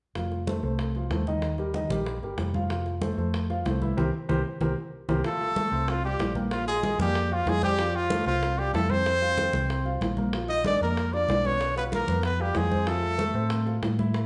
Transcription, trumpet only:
0, 0, Header, 1, 2, 480
1, 0, Start_track
1, 0, Tempo, 317965
1, 231, Time_signature, 4, 2, 24, 8
1, 21522, End_track
2, 0, Start_track
2, 0, Title_t, "Trumpet"
2, 0, Program_c, 0, 56
2, 7951, Note_on_c, 0, 69, 92
2, 8903, Note_on_c, 0, 65, 80
2, 8925, Note_off_c, 0, 69, 0
2, 9130, Note_off_c, 0, 65, 0
2, 9136, Note_on_c, 0, 67, 79
2, 9573, Note_off_c, 0, 67, 0
2, 9845, Note_on_c, 0, 65, 85
2, 10064, Note_off_c, 0, 65, 0
2, 10081, Note_on_c, 0, 68, 81
2, 10524, Note_off_c, 0, 68, 0
2, 10585, Note_on_c, 0, 67, 89
2, 11072, Note_on_c, 0, 65, 80
2, 11095, Note_off_c, 0, 67, 0
2, 11311, Note_on_c, 0, 68, 93
2, 11333, Note_off_c, 0, 65, 0
2, 11526, Note_off_c, 0, 68, 0
2, 11535, Note_on_c, 0, 67, 87
2, 12015, Note_on_c, 0, 65, 88
2, 12038, Note_off_c, 0, 67, 0
2, 12469, Note_off_c, 0, 65, 0
2, 12479, Note_on_c, 0, 65, 84
2, 12962, Note_on_c, 0, 67, 82
2, 12984, Note_off_c, 0, 65, 0
2, 13184, Note_off_c, 0, 67, 0
2, 13193, Note_on_c, 0, 69, 86
2, 13439, Note_on_c, 0, 72, 101
2, 13462, Note_off_c, 0, 69, 0
2, 15352, Note_off_c, 0, 72, 0
2, 15838, Note_on_c, 0, 75, 90
2, 16056, Note_off_c, 0, 75, 0
2, 16098, Note_on_c, 0, 74, 94
2, 16307, Note_off_c, 0, 74, 0
2, 16349, Note_on_c, 0, 70, 86
2, 16806, Note_on_c, 0, 74, 99
2, 16828, Note_off_c, 0, 70, 0
2, 17302, Note_on_c, 0, 73, 95
2, 17325, Note_off_c, 0, 74, 0
2, 17765, Note_off_c, 0, 73, 0
2, 17776, Note_on_c, 0, 71, 80
2, 17877, Note_off_c, 0, 71, 0
2, 18030, Note_on_c, 0, 70, 84
2, 18457, Note_off_c, 0, 70, 0
2, 18490, Note_on_c, 0, 71, 80
2, 18741, Note_on_c, 0, 67, 79
2, 18764, Note_off_c, 0, 71, 0
2, 18975, Note_on_c, 0, 68, 90
2, 18998, Note_off_c, 0, 67, 0
2, 19451, Note_on_c, 0, 69, 89
2, 19473, Note_off_c, 0, 68, 0
2, 20880, Note_off_c, 0, 69, 0
2, 21522, End_track
0, 0, End_of_file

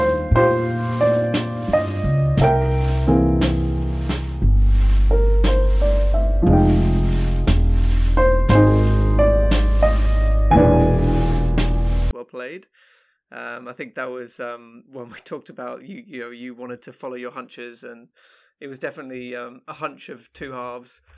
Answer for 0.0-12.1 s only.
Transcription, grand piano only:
0, 0, Header, 1, 2, 480
1, 0, Start_track
1, 0, Tempo, 1023891
1, 1113, Time_signature, 4, 2, 24, 8
1, 5677, End_track
2, 0, Start_track
2, 0, Title_t, "Grand piano"
2, 0, Program_c, 0, 0
2, 0, Control_c, 0, 64, 127
2, 0, Note_on_c, 0, 51, 44
2, 0, Note_on_c, 0, 55, 37
2, 0, Note_on_c, 0, 60, 37
2, 0, Note_on_c, 0, 65, 48
2, 0, Note_on_c, 0, 72, 65
2, 156, Note_off_c, 0, 72, 0
2, 159, Note_off_c, 0, 65, 0
2, 165, Note_on_c, 0, 67, 48
2, 166, Note_on_c, 0, 65, 53
2, 167, Note_on_c, 0, 72, 77
2, 460, Note_off_c, 0, 72, 0
2, 472, Note_on_c, 0, 74, 78
2, 801, Note_off_c, 0, 74, 0
2, 813, Note_on_c, 0, 75, 66
2, 1103, Note_off_c, 0, 51, 0
2, 1103, Note_off_c, 0, 67, 0
2, 1104, Note_off_c, 0, 65, 0
2, 1113, Note_off_c, 0, 55, 0
2, 1120, Control_c, 0, 64, 0
2, 1122, Note_off_c, 0, 60, 0
2, 1129, Note_on_c, 0, 76, 56
2, 1133, Note_on_c, 0, 70, 58
2, 1134, Note_off_c, 0, 75, 0
2, 1142, Note_on_c, 0, 79, 81
2, 1211, Control_c, 0, 64, 127
2, 1438, Note_on_c, 0, 52, 43
2, 1438, Note_on_c, 0, 58, 38
2, 1439, Note_on_c, 0, 60, 40
2, 1445, Note_on_c, 0, 68, 42
2, 2388, Note_off_c, 0, 70, 0
2, 2395, Note_on_c, 0, 70, 40
2, 2566, Note_on_c, 0, 72, 46
2, 2638, Note_off_c, 0, 70, 0
2, 2726, Note_on_c, 0, 74, 47
2, 2853, Note_off_c, 0, 72, 0
2, 2853, Note_off_c, 0, 76, 0
2, 2859, Note_off_c, 0, 79, 0
2, 2878, Note_on_c, 0, 76, 42
2, 2963, Note_off_c, 0, 74, 0
2, 3011, Note_on_c, 0, 53, 51
2, 3027, Note_off_c, 0, 52, 0
2, 3027, Note_off_c, 0, 58, 0
2, 3027, Note_off_c, 0, 60, 0
2, 3027, Note_on_c, 0, 56, 46
2, 3030, Note_off_c, 0, 68, 0
2, 3030, Control_c, 0, 64, 0
2, 3045, Note_on_c, 0, 63, 45
2, 3061, Note_on_c, 0, 79, 55
2, 3115, Control_c, 0, 64, 127
2, 3117, Note_off_c, 0, 76, 0
2, 3831, Note_on_c, 0, 72, 72
2, 3978, Note_off_c, 0, 72, 0
2, 3985, Note_on_c, 0, 72, 74
2, 4002, Note_off_c, 0, 63, 0
2, 4007, Note_on_c, 0, 68, 54
2, 4009, Note_on_c, 0, 63, 56
2, 4307, Note_on_c, 0, 74, 81
2, 4312, Note_off_c, 0, 72, 0
2, 4606, Note_on_c, 0, 75, 69
2, 4607, Note_off_c, 0, 74, 0
2, 4924, Note_on_c, 0, 52, 50
2, 4928, Note_on_c, 0, 80, 85
2, 4936, Note_on_c, 0, 46, 43
2, 4937, Note_off_c, 0, 53, 0
2, 4940, Note_off_c, 0, 63, 0
2, 4940, Note_off_c, 0, 68, 0
2, 4945, Note_off_c, 0, 56, 0
2, 4946, Note_off_c, 0, 75, 0
2, 4949, Control_c, 0, 64, 0
2, 4954, Note_on_c, 0, 74, 65
2, 4956, Note_on_c, 0, 62, 42
2, 4956, Note_on_c, 0, 71, 62
2, 4963, Note_off_c, 0, 79, 0
2, 4974, Note_on_c, 0, 68, 56
2, 5044, Control_c, 0, 64, 127
2, 5677, Note_off_c, 0, 46, 0
2, 5677, Note_off_c, 0, 52, 0
2, 5677, Note_off_c, 0, 62, 0
2, 5677, Note_off_c, 0, 68, 0
2, 5677, Note_off_c, 0, 71, 0
2, 5677, Note_off_c, 0, 74, 0
2, 5677, Note_off_c, 0, 80, 0
2, 5677, End_track
0, 0, End_of_file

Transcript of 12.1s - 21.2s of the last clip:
Well played. Um, I think that was um, when we talked about you. You know, you wanted to follow your hunches, and it was definitely um, a hunch of two halves